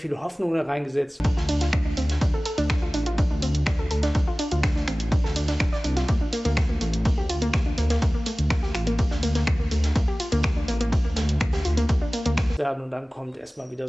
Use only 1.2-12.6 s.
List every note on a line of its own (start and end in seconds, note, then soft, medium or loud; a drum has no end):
1.20 1.33 A1 medium
1.24 1.36 D4 medium
1.24 kick loud
1.24 closed hi-hat loud
1.24 closed hi-hat medium
1.37 1.69 D2 medium
1.37 1.41 F4 medium
1.37 snare medium
1.49 1.57 D4 loud
1.49 open hi-hat loud
1.49 open hi-hat medium
1.61 1.69 F4 medium
1.61 snare soft
1.61 closed hi-hat medium
1.73 1.92 D2 medium
1.73 1.84 D4 medium
1.73 finger snap loud
1.73 kick loud
1.73 closed hi-hat medium
1.85 1.97 D4 medium
1.97 2.17 D2 loud
1.97 2.02 C4 medium
1.97 closed hi-hat medium
1.97 open hi-hat loud
2.10 snare medium
2.10 closed hi-hat medium
2.21 2.31 D2 loud
2.21 2.33 D4 medium
2.21 kick loud
2.21 closed hi-hat medium
2.34 2.41 A4 medium
2.45 2.53 A4 medium
2.45 closed hi-hat medium
2.45 open hi-hat loud
2.58 2.90 D2 loud
2.58 2.65 D4 loud
2.58 closed hi-hat medium
2.58 closed hi-hat soft
2.70 finger snap loud
2.70 kick loud
2.70 snare loud
2.70 closed hi-hat medium
2.82 2.87 F4 medium
2.94 3.27 A1 medium
2.94 3.02 D4 loud
2.94 closed hi-hat medium
2.94 open hi-hat loud
3.06 3.14 F4 medium
3.06 closed hi-hat medium
3.18 3.29 D4 medium
3.18 kick loud
3.18 closed hi-hat medium
3.30 3.63 D2 medium
3.30 3.42 D4 medium
3.42 3.47 C4 medium
3.42 closed hi-hat medium
3.42 open hi-hat loud
3.55 closed hi-hat medium
3.66 3.86 D2 loud
3.66 3.78 D4 medium
3.66 finger snap loud
3.66 kick loud
3.66 snare loud
3.66 closed hi-hat medium
3.79 3.86 A4 medium
3.91 4.10 D2 medium
3.91 3.99 A4 medium
3.91 closed hi-hat medium
3.91 open hi-hat loud
4.03 4.11 D4 loud
4.03 snare medium
4.03 closed hi-hat medium
4.15 4.25 D2 loud
4.15 4.27 D4 medium
4.15 kick loud
4.15 closed hi-hat medium
4.27 4.32 F4 medium
4.39 4.47 D4 loud
4.39 closed hi-hat medium
4.39 open hi-hat loud
4.51 4.84 D2 loud
4.51 4.59 F4 medium
4.51 closed hi-hat soft
4.63 4.75 D4 medium
4.63 finger snap loud
4.63 kick loud
4.63 snare loud
4.63 closed hi-hat medium
4.76 4.87 D4 medium
4.76 snare soft
4.87 5.20 A1 medium
4.87 4.92 C4 medium
4.87 finger snap medium
4.87 closed hi-hat medium
4.87 open hi-hat loud
5.00 closed hi-hat soft
5.00 closed hi-hat medium
5.12 5.23 D4 medium
5.12 kick loud
5.12 closed hi-hat medium
5.24 5.56 D2 medium
5.24 5.32 A4 medium
5.24 snare medium
5.36 5.44 D4 medium
5.36 open hi-hat loud
5.36 open hi-hat medium
5.48 5.53 D4 medium
5.48 snare soft
5.48 closed hi-hat medium
5.60 5.70 D1 loud
5.60 5.68 D4 medium
5.60 finger snap loud
5.60 kick loud
5.60 snare loud
5.60 closed hi-hat medium
5.72 5.77 D5 medium
5.72 snare soft
5.84 6.04 C2 loud
5.84 5.96 D4 medium
5.84 closed hi-hat medium
5.84 open hi-hat loud
5.97 6.08 F4 medium
5.97 snare medium
5.97 closed hi-hat medium
6.08 6.18 D2 medium
6.08 6.20 A#3 medium
6.08 kick loud
6.08 closed hi-hat medium
6.21 6.25 D4 medium
6.33 6.40 A#3 loud
6.33 closed hi-hat medium
6.33 open hi-hat loud
6.45 6.77 D2 loud
6.45 6.53 A#3 loud
6.45 closed hi-hat medium
6.45 closed hi-hat soft
6.57 6.68 A#3 medium
6.57 finger snap loud
6.57 kick loud
6.57 snare loud
6.57 closed hi-hat medium
6.69 6.80 A#3 medium
6.81 7.14 A1 medium
6.81 6.86 A3 medium
6.81 closed hi-hat medium
6.81 open hi-hat loud
6.93 closed hi-hat medium
7.05 7.17 A#3 medium
7.05 kick loud
7.05 closed hi-hat medium
7.18 7.50 D2 medium
7.18 7.25 G4 medium
7.29 7.37 F4 medium
7.29 closed hi-hat medium
7.29 open hi-hat loud
7.42 7.49 A#3 loud
7.42 closed hi-hat medium
7.53 7.73 D2 medium
7.53 7.65 A#3 medium
7.53 finger snap loud
7.53 kick loud
7.53 snare loud
7.53 closed hi-hat medium
7.66 7.70 D4 medium
7.78 7.97 D2 medium
7.78 7.86 A#3 loud
7.78 closed hi-hat medium
7.78 open hi-hat loud
7.90 7.98 A#3 loud
7.90 snare medium
7.90 closed hi-hat medium
8.02 8.12 D2 loud
8.02 8.13 A#3 medium
8.02 kick loud
8.02 closed hi-hat medium
8.14 8.26 A#3 medium
8.26 8.31 A3 medium
8.26 closed hi-hat medium
8.26 open hi-hat loud
8.39 8.71 D2 loud
8.39 closed hi-hat medium
8.50 8.62 A#3 medium
8.50 finger snap loud
8.50 kick loud
8.50 snare loud
8.50 closed hi-hat loud
8.50 closed hi-hat medium
8.63 8.70 G4 medium
8.63 snare soft
8.75 9.07 A1 medium
8.75 8.82 F4 medium
8.75 finger snap medium
8.75 closed hi-hat medium
8.75 open hi-hat loud
8.87 8.94 A#3 loud
8.87 closed hi-hat soft
8.87 closed hi-hat medium
8.98 9.10 A#3 medium
8.98 kick loud
8.98 closed hi-hat medium
9.11 9.43 D2 medium
9.11 9.16 D4 medium
9.11 snare medium
9.23 9.31 A#3 loud
9.23 open hi-hat medium
9.23 open hi-hat loud
9.35 9.43 A#3 loud
9.35 snare soft
9.35 closed hi-hat medium
9.47 9.67 D2 medium
9.47 9.58 A#3 medium
9.47 finger snap loud
9.47 kick loud
9.47 closed hi-hat medium
9.60 9.71 A#3 medium
9.71 9.91 D2 loud
9.71 9.76 A3 medium
9.71 closed hi-hat medium
9.71 open hi-hat loud
9.84 snare medium
9.84 closed hi-hat medium
9.95 10.05 D2 loud
9.95 10.07 A#3 medium
9.95 kick loud
9.95 closed hi-hat medium
10.08 10.15 G4 medium
10.20 10.28 F4 medium
10.20 closed hi-hat medium
10.20 open hi-hat loud
10.32 10.64 D2 loud
10.32 10.40 A#3 loud
10.32 closed hi-hat soft
10.32 closed hi-hat medium
10.43 10.56 A#3 medium
10.43 finger snap loud
10.43 kick loud
10.43 snare loud
10.43 closed hi-hat medium
10.56 10.61 D4 medium
10.68 11.01 A1 medium
10.68 10.76 A#3 loud
10.68 closed hi-hat medium
10.68 open hi-hat loud
10.81 10.88 A#3 loud
10.81 closed hi-hat medium
10.92 kick loud
10.92 closed hi-hat medium
11.05 11.37 D2 medium
11.05 11.16 A#3 medium
11.16 11.21 A3 medium
11.16 snare loud
11.16 closed hi-hat medium
11.16 open hi-hat loud
11.29 closed hi-hat medium
11.41 11.60 D2 medium
11.41 11.52 A#3 medium
11.41 finger snap loud
11.41 kick loud
11.41 closed hi-hat medium
11.52 11.61 G4 medium
11.52 snare loud
11.52 closed hi-hat medium
11.65 11.84 D2 medium
11.65 11.73 F4 medium
11.65 open hi-hat loud
11.77 11.85 A#3 loud
11.77 closed hi-hat medium
11.89 11.99 D2 medium
11.89 12.01 A#3 medium
11.89 kick loud
11.89 closed hi-hat medium
12.02 12.06 D4 medium
12.13 12.21 A#3 loud
12.13 closed hi-hat medium
12.13 open hi-hat loud
12.26 12.57 D2 loud
12.26 12.33 A#3 loud
12.26 closed hi-hat medium
12.37 12.49 A#3 medium
12.37 finger snap loud
12.37 kick loud
12.37 snare loud
12.37 closed hi-hat medium
12.49 12.57 A#3 medium
12.49 snare soft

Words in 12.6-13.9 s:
werden und dann kommt erstmal wieder